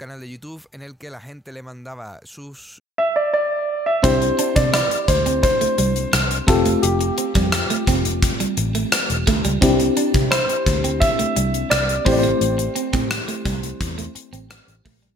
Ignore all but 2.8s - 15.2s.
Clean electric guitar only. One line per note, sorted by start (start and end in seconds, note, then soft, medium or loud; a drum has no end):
4.04 4.17 C4 medium
4.21 muted clean electric guitar stroke soft
4.39 4.52 D4 medium
4.74 4.87 E4 medium
4.91 muted clean electric guitar stroke soft
5.26 5.39 C4 medium
5.44 muted clean electric guitar stroke soft
5.61 5.74 A3 medium
5.78 5.92 G3 medium
6.13 muted clean electric guitar stroke soft
6.48 6.62 A3 medium
6.66 6.79 A3 medium
7.01 muted clean electric guitar stroke soft
7.18 7.31 C4 medium
7.35 7.49 G3 medium
7.53 muted clean electric guitar stroke soft
7.70 7.84 A3 medium
7.88 8.01 C4 medium
8.40 8.54 G3 medium
8.58 muted clean electric guitar stroke soft
8.75 8.88 A3 medium
8.93 muted clean electric guitar stroke soft
9.27 9.41 A3 medium
9.45 9.58 G3 medium
9.62 9.76 C4 medium
9.80 muted clean electric guitar stroke soft
9.97 10.10 D4 medium
10.32 10.45 E4 medium
10.49 muted clean electric guitar stroke soft
10.84 10.98 C4 medium
11.01 muted clean electric guitar stroke soft
11.19 11.32 A3 medium
11.36 11.50 G3 medium
11.71 muted clean electric guitar stroke soft
12.06 12.20 A3 medium
12.23 12.37 A3 medium
12.58 muted clean electric guitar stroke soft
12.76 12.89 C4 medium
12.93 13.07 C4 medium
13.11 muted clean electric guitar stroke soft
13.28 13.42 A3 medium
13.45 13.59 G3 medium
13.98 14.11 A3 medium
14.15 muted clean electric guitar stroke soft
14.33 14.46 C4 medium
14.50 muted clean electric guitar stroke soft
14.85 14.99 A3 medium
15.02 15.15 G3 medium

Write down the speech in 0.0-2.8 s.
canal de YouTube en el que la gente le mandaba sus